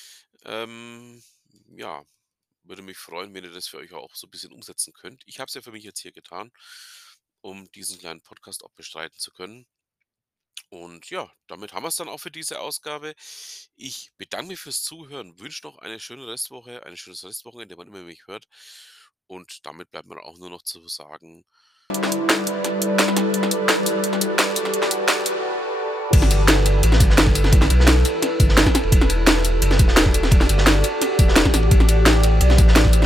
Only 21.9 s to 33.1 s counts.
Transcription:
Already playing: G3 E4 A4 B4 D5
21.94 closed hi-hat
22.03 snare
22.12 closed hi-hat
22.29 snare, closed hi-hat
22.47 closed hi-hat
22.64 snare, closed hi-hat
22.82 closed hi-hat
22.99 snare, closed hi-hat
23.08 snare
23.16 E3 F#4 G4, snare, closed hi-hat
23.34 closed hi-hat
23.43 snare
23.51 closed hi-hat, tambourine
23.69 snare, closed hi-hat
23.86 closed hi-hat, tambourine
24.04 closed hi-hat
24.13 snare
24.21 closed hi-hat, tambourine
24.39 snare, closed hi-hat
24.56 closed hi-hat, tambourine
24.65 snare
24.74 closed hi-hat
24.82 snare
24.91 closed hi-hat, tambourine
25.08 snare, closed hi-hat
25.26 closed hi-hat, tambourine
26.13 G1 E4 A4 B4, kick, closed hi-hat, crash, ride
26.22 snare
26.31 closed hi-hat, ride, tambourine
26.48 snare, closed hi-hat, ride
26.66 closed hi-hat, ride, tambourine
26.83 A1, closed hi-hat, ride
26.92 snare
27.00 G1, kick, closed hi-hat, ride, tambourine
27.10 snare
27.18 snare, closed hi-hat, ride
27.27 kick
27.35 closed hi-hat, ride, tambourine
27.44 snare
27.52 kick, closed hi-hat, ride
27.62 snare
27.70 B1, closed hi-hat, ride, tambourine
27.80 snare
27.87 snare, closed hi-hat, ride
28.05 closed hi-hat, ride, tambourine
28.22 snare, closed hi-hat, ride
28.40 G1, kick, closed hi-hat, ride, tambourine
28.49 snare
28.57 snare, closed hi-hat, ride
28.66 kick, snare, ride
28.75 F#4 G4 D5, snare, closed hi-hat, ride, tambourine
28.83 E1, ride
28.92 E1, kick, closed hi-hat, ride
29.01 snare
29.09 closed hi-hat, ride, tambourine
29.26 snare, closed hi-hat, ride
29.45 closed hi-hat, ride, tambourine
29.62 F#1, closed hi-hat, ride
29.71 snare
29.79 E1, kick, closed hi-hat, ride, tambourine
29.88 snare
29.96 snare, closed hi-hat, ride
30.06 kick
30.14 closed hi-hat, ride, tambourine
30.23 snare
30.31 kick, closed hi-hat, ride
30.41 snare
30.49 G1, closed hi-hat, ride, tambourine
30.58 snare
30.66 snare, closed hi-hat, ride
30.84 closed hi-hat, ride, tambourine
31.01 snare, closed hi-hat, ride
31.19 E1, kick, closed hi-hat, ride, tambourine
31.28 snare
31.36 snare, closed hi-hat, ride
31.45 kick, snare, ride
31.54 A1 B4 C5, snare, closed hi-hat, ride, tambourine
31.63 ride
31.71 A1, kick, closed hi-hat, ride
31.80 snare
31.89 closed hi-hat, ride, tambourine
32.06 snare, closed hi-hat, ride
32.23 closed hi-hat, ride, tambourine
32.41 B1, closed hi-hat, ride
32.50 snare
32.58 A1, kick, closed hi-hat, ride, tambourine
32.68 snare
32.76 snare, closed hi-hat, ride
32.85 kick
32.93 closed hi-hat, ride, tambourine
33.02 snare

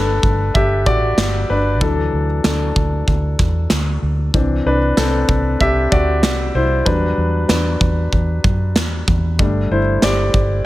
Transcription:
Already playing: G1 G3 A3 D4 A4 B4
0.23 G1, kick
0.54 G1 G4 E5, kick
0.86 A1 F#4 D5, kick
1.17 G1, snare, clap
1.50 G1 D4 B4
1.81 D2 E3 F#3 D4 A4, kick
2.13 D2
2.44 D2 D4 A4, snare, clap
2.76 D2, kick
3.08 D2, kick
3.39 E2, kick, snare
3.70 D2, snare, clap
4.02 D2
4.34 C2 E3 C4 D4, kick
4.65 C2 D4 B4
4.97 C2 C4 A4, snare, clap
5.29 C2, kick
5.61 C2 G4 E5, kick
5.92 D2 F#4 D5, kick
6.23 C2, snare, clap
6.55 C2 E4 C5
6.85 E2 F#3 G3 D4 B4, kick
7.17 E2
7.49 E2 D4 B4, snare, clap
7.81 E2, kick
8.12 E2, kick
8.44 F#2, kick
8.76 E2, snare, clap
9.08 E2, kick
9.39 G1 G3 A3 D4, kick
9.71 G1 E4 C5
10.02 G1 G4 D5, snare, clap
10.34 G1, kick

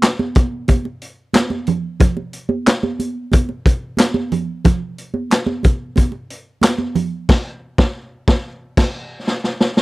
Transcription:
0.02 snare, clap, closed hi-hat, muted conga
0.19 muted conga, high conga
0.35 kick, closed hi-hat, high conga
0.68 kick, closed hi-hat, muted conga, high conga
0.85 muted conga
1.02 closed hi-hat
1.33 snare, clap, closed hi-hat, high conga
1.50 muted conga, high conga
1.67 closed hi-hat, low conga
2.00 kick, closed hi-hat, muted conga, low conga
2.17 muted conga
2.33 closed hi-hat
2.49 high conga
2.67 snare, clap, closed hi-hat, muted conga
2.83 muted conga, high conga
2.99 closed hi-hat, high conga
3.32 kick, closed hi-hat, high conga
3.49 muted conga
3.66 kick, closed hi-hat
3.97 snare, clap, closed hi-hat, high conga
4.14 muted conga, high conga
4.32 closed hi-hat, low conga
4.65 kick, closed hi-hat, muted conga, low conga
4.98 closed hi-hat
5.14 high conga
5.31 snare, clap, closed hi-hat, muted conga
5.46 high conga
5.63 kick, closed hi-hat, high conga
5.96 kick, closed hi-hat, muted conga, high conga
6.12 muted conga
6.30 closed hi-hat
6.61 snare, clap, closed hi-hat, high conga
6.78 high conga
6.95 closed hi-hat, low conga
7.29 kick, snare, crash
7.78 kick, snare
8.28 kick, snare
8.77 kick, snare, crash
9.27 snare
9.44 snare
9.61 snare
9.77 snare

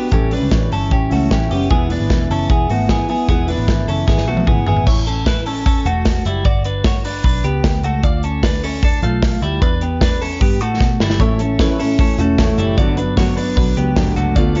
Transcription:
Already playing: B3 D4 F#4 G4
0.11 A1 A2 E3 G3 C#4 E4 G4, kick, closed hi-hat
0.31 G3 C#4 D4 E4 B4, open hi-hat
0.42 C#2
0.51 A1 E3 G3 C#4 E4, kick, snare, closed hi-hat
0.72 G1 C#4 A4, open hi-hat
0.91 A1 C#4 G4, kick, closed hi-hat
1.10 C#2 G3 A3 C#4 E4 F#4, open hi-hat
1.30 A1 E3 G3 C#4 E4 G4, kick, snare, closed hi-hat
1.50 F#1 G3 B3 C#4 E4 G4, open hi-hat
1.70 E1 E3 G#3 B3 E4 G#4, kick, closed hi-hat
1.89 G#3 B3 D4 E4 B4, open hi-hat
2.00 G#1
2.09 E1 E3 G#3 B3 E4, kick, snare, closed hi-hat
2.30 F#1 C#4 A4, open hi-hat
2.50 E1 B3 G#4, kick, closed hi-hat
2.69 G#1 G#3 A3 B3 E4 F#4, open hi-hat
2.88 E3 G#3 B3 E4 G#4, kick, snare, closed hi-hat
3.09 G#3 B3 E4 G#4, open hi-hat
3.29 E1 E3 G#3 B3 E4 G#4, kick, closed hi-hat
3.48 G#3 B3 D4 E4 B4, open hi-hat
3.58 A1
3.68 G#1 E3 G#3 B3 E4, kick, snare, closed hi-hat
3.88 F#1 C#4 A4, open hi-hat
4.08 G#1 B3 G#4, kick, snare
4.18 snare
4.27 B1 G#3 A3 B3 E4 F#4
4.37 high tom
4.47 G#1 E3 G#3 B3 E4 G#4, kick, mid tom
4.67 G#1 G#3 B3 E4 G#4, floor tom
4.76 floor tom
4.87 A1 E4 C#5, kick, crash
5.06 C#4 A4, hi-hat pedal, open hi-hat
5.26 E4 B4, kick, snare, hi-hat pedal, open hi-hat
5.46 C#4 A4, hi-hat pedal, open hi-hat
5.66 C#4 A4, kick, hi-hat pedal, open hi-hat
5.85 E1 A3 F#4, hi-hat pedal, open hi-hat
6.05 kick, snare, hi-hat pedal, open hi-hat
6.25 F#1 G3 E4, hi-hat pedal, open hi-hat
6.45 G1 F#4 D5, kick, hi-hat pedal, open hi-hat
6.64 D4 B4, hi-hat pedal, open hi-hat
6.84 F#4 C#5, kick, snare, hi-hat pedal, open hi-hat
7.04 D4 B4, hi-hat pedal, open hi-hat
7.24 B1 D4 B4, kick, hi-hat pedal, open hi-hat
7.44 C#2 B3 G4, hi-hat pedal, open hi-hat
7.64 D2, kick, snare, hi-hat pedal, open hi-hat
7.83 C#2 A3 F#4, hi-hat pedal, open hi-hat
8.04 D2 F4 D5, kick, hi-hat pedal, open hi-hat
8.23 C#4 A4, hi-hat pedal, open hi-hat
8.43 D4 B4, kick, snare, hi-hat pedal, open hi-hat
8.63 C#4 A4, hi-hat pedal, open hi-hat
8.83 D4 A4, kick, hi-hat pedal, open hi-hat
9.03 B1 A3 F4, hi-hat pedal, open hi-hat
9.22 kick, snare, hi-hat pedal, open hi-hat
9.42 D2 G3 E4, hi-hat pedal, open hi-hat
9.62 E2 D4 B4, kick, hi-hat pedal, open hi-hat
9.81 B3 G4, hi-hat pedal, open hi-hat
10.01 D4 B4, kick, snare, hi-hat pedal, open hi-hat
10.21 C#4 A4, hi-hat pedal, open hi-hat
10.41 G2 B3 G4, kick, hi-hat pedal, open hi-hat
10.60 A2 A3 F#4, hi-hat pedal, open hi-hat
10.81 B2, kick, snare
11.00 G1 G3 E4, snare
11.10 snare
11.19 A1 A2 E3 A3 C#4 E4 C#5, kick, hi-hat pedal, open hi-hat
11.39 A3 C#4 E4 A4, hi-hat pedal, open hi-hat
11.59 A2 E3 A3 C#4 E4 B4, kick, snare, hi-hat pedal, open hi-hat
11.78 A3 C#4 E4 A4, hi-hat pedal, open hi-hat
11.98 E3 A3 C#4 E4 A4, kick, hi-hat pedal, open hi-hat
12.18 E1 A3 C#4 E4 F#4, hi-hat pedal, open hi-hat
12.38 A2 E3 A3 C#4 E4, kick, snare, hi-hat pedal, open hi-hat
12.58 F#1 G3 E4, hi-hat pedal, open hi-hat
12.78 G1 G2 D3 F#3 B3 D4 F#4 D5, kick, hi-hat pedal, open hi-hat
12.97 F#3 B3 D4 B4, hi-hat pedal, open hi-hat
13.17 G2 D3 F#3 B3 D4 F#4 C#5, kick, snare, hi-hat pedal, open hi-hat
13.36 F#3 B3 D4 B4, hi-hat pedal, open hi-hat
13.56 B1 D3 F#3 B3 D4 B4, kick, hi-hat pedal, open hi-hat
13.75 C#2 F#3 B3 D4 G4, hi-hat pedal, open hi-hat
13.95 D2 G2 D3 F#3 B3 D4, kick, snare, hi-hat pedal, open hi-hat
14.16 C#2 A3 F#4, hi-hat pedal, open hi-hat
14.36 D2 D3 A3 B3 F4 D5, kick, hi-hat pedal, open hi-hat
14.55 C#4 F4 A4, hi-hat pedal, open hi-hat

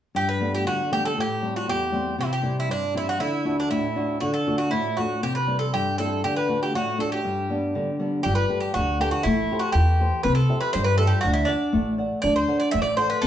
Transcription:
0.15 G2 G4
0.29 B4
0.40 G3 A3 B3
0.55 G4
0.65 D3 F#4
0.91 G3 A3 B3 G4
1.05 A4
1.17 A2 G4
1.42 G3 A3 C4
1.56 F#4
1.67 E2 G4
1.92 G3 A3 C4
2.18 C3 E4
2.33 G4
2.42 G3 C4 E4
2.60 E4
2.68 G2 D4
2.94 G3 C4 E4
3.09 F#4
3.20 D3 E4
3.45 D4 E4 F#4
3.60 D4
3.70 A2 E4
3.96 D4 E4 F#4
4.20 D3 F#4
4.34 A4
4.47 A3 D4 F#4
4.58 F#4
4.71 A2 E4
4.97 A3 D4 F#4
5.23 C3 G4
5.35 B4
5.47 G3 C4 E4
5.59 A4
5.74 G2 G4
5.98 G3 C4 E4 A4
6.24 D3 G4
6.36 B4
6.48 A3 D4 F#4
6.63 G4
6.74 A2 F#4
6.98 A3 D4 F#4 A4
7.12 G4
7.25 G2
7.50 G3 B3 D4
7.75 D3
7.99 G3 B3 D4
8.23 G1 G3 G4
8.35 B4
8.49 G4 A4 B4
8.60 G4
8.74 D2 D3 F#4
9.00 G4 A4 B4
9.11 F#4
9.23 A1 A3 E4
9.52 G4 A4 C5
9.59 F#4
9.72 E2 E3 G4
10.00 G4 A4 C5
10.23 C2 C4 B4
10.35 A4
10.49 G4 C5 E5
10.61 B4
10.73 G2 G3 C5
10.84 B4
10.98 G4 A4 C5 E5
11.07 G4
11.21 D2 D4 F#4
11.33 E4
11.45 D4 D5 E5 F#5
11.73 A1 A3
11.98 D5 E5 F#5
12.22 D2 D4 D5
12.36 C5
12.48 A4 D5 F#5
12.60 D5
12.71 A1 A3 E5
12.82 D5
12.97 A4 C5 D5 F#5
13.10 B4
13.22 C4 A4

